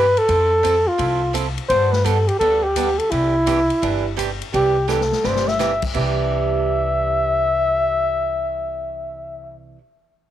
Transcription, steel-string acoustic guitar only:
0.28 F3 C4 E4 A4
0.63 F3 C4 E4 A4
0.98 F3 C4 E4 A4
1.33 F3 C4 E4 A4
1.70 G3 B3 D4 A4
2.04 G3 B3 D4 A4
2.41 G3 B3 D4 A4
2.76 G3 B3 D4 A4
3.12 C3 E3 D4 G4
3.46 C3 E3 D4 G4
3.82 C3 E3 D4 G4
4.17 C3 E3 D4 G4
4.53 C3 E3 D4 G4
4.88 C3 E3 D4 G4
5.24 C3 E3 D4 G4
5.59 C3 E3 D4 G4
5.94 C3 E3 D4 G4

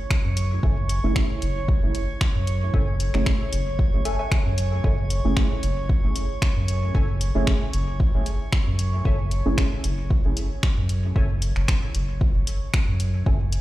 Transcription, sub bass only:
0.24 F#2
0.63 F#1
1.04 F#1
1.42 F#1
1.83 F#1
2.35 F#2
2.74 F#1
3.14 F#1
3.53 F#1
3.93 F#1
4.46 F#2
4.84 F#1
5.24 F#1
5.63 F#1
6.03 F#1
6.56 F#2
6.95 F#1
7.35 F#1
7.74 F#1
8.14 F#1
8.67 F#2
9.05 F#1
9.46 F#1
9.84 F#1
10.25 F#1
10.77 F#2
11.16 F#1
11.56 F#1
11.95 F#1
12.35 F#1
12.88 F#2
13.26 F#1

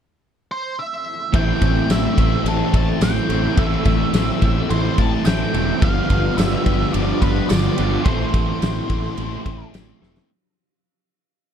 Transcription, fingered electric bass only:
1.34 A1
1.62 A1
1.89 A1
2.18 A1
2.44 A1
2.74 A1
3.01 A1
3.29 A1
3.58 A1
3.86 A1
4.13 A1
4.42 A1
4.70 A1
4.98 A1
5.26 A1
5.54 E1
5.82 G1
6.10 G1
6.38 G1
6.66 G1
6.94 G1
7.22 G1
7.51 G1
7.79 G1
8.06 A1
8.34 A1
8.62 A1
8.90 A1
9.18 A1
9.46 A1
9.75 A1
10.02 E1

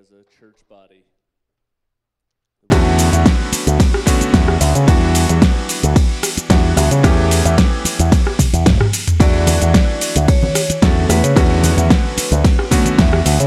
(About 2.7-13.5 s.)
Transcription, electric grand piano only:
2.71 D3 A3 B3 C#4 F#4
4.06 D3 A3 B3 C#4 F#4
4.87 E3 G3 B3 D4 F#4
6.50 E3 G3 B3 D4 F#4
7.03 E3 A3 B3 C#4 G4
9.20 E3 A3 D4 F#4
10.82 D3 A3 B3 C#4 F#4
11.36 D3 A3 B3 C#4 F#4
12.71 D3 A3 B3 C#4 F#4

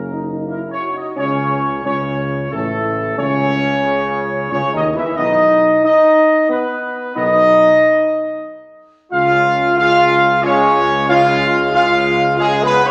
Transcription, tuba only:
Already playing: F#1
1.18 C#2
1.85 C#2
2.52 A1
3.18 C#2
4.52 C#2
4.74 D#2
4.96 E2
5.18 B1
7.17 B1
9.13 C#2

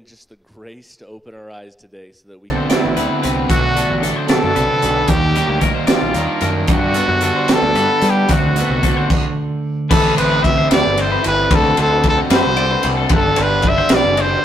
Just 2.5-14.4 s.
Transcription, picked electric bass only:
2.85 A1
2.97 D2
3.25 C2
3.50 B1
3.90 A1
4.44 F#2
4.56 B1
4.84 B1
5.09 D#2
5.49 D2
6.02 A#1
6.14 D#2
6.42 F#2
6.68 G2
7.08 F#2
7.62 D2
7.75 G2
8.02 G3
8.30 D2
8.69 C2
9.91 A1
10.18 A1
10.71 D2
10.85 G1
11.26 G1
11.51 D2
11.78 D2
12.30 F#2
12.44 C2
12.84 C2
13.10 G1
13.38 G1
13.91 B1
14.04 F#1

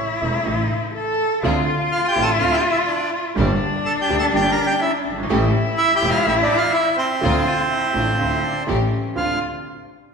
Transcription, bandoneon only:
1.92 F4 F5
2.08 G4 G5
2.22 A4 A5
2.39 F4 F5
2.54 G4 G5
2.70 E4 E5
2.86 D4 D5
3.85 A4 A5
4.01 G4 G5
4.19 A4 A5
4.35 G4 G5
4.51 A#4 A#5
4.66 G4 G5
4.81 E4 E5
5.77 E4 E5
5.95 G4 G5
6.09 F4 F5
6.27 E4 E5
6.42 D4 D5
6.57 F4 F5
6.71 E4 E5
6.96 C4 C5
9.17 F5

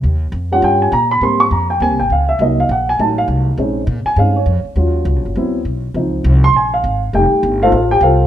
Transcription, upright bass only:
0.03 D#2
0.32 F2
0.62 G2
0.92 A#2
1.21 G#2
1.51 F2
1.80 D#2
1.91 C2
2.00 G#1
2.10 C#2
2.39 C2
2.69 A#1
2.99 A1
3.28 C2
3.57 A#1
3.87 A#2
4.05 muted upright bass stroke
4.16 G2
4.46 F2
4.65 muted upright bass stroke
4.76 D#2
5.05 C#2
5.16 A#1
5.26 F#1
5.35 D2
5.65 B1
5.94 C#2
6.24 C2
6.53 A#1
6.84 G#1
7.13 F1
7.32 muted upright bass stroke
7.43 G1
7.72 A1
8.01 C2

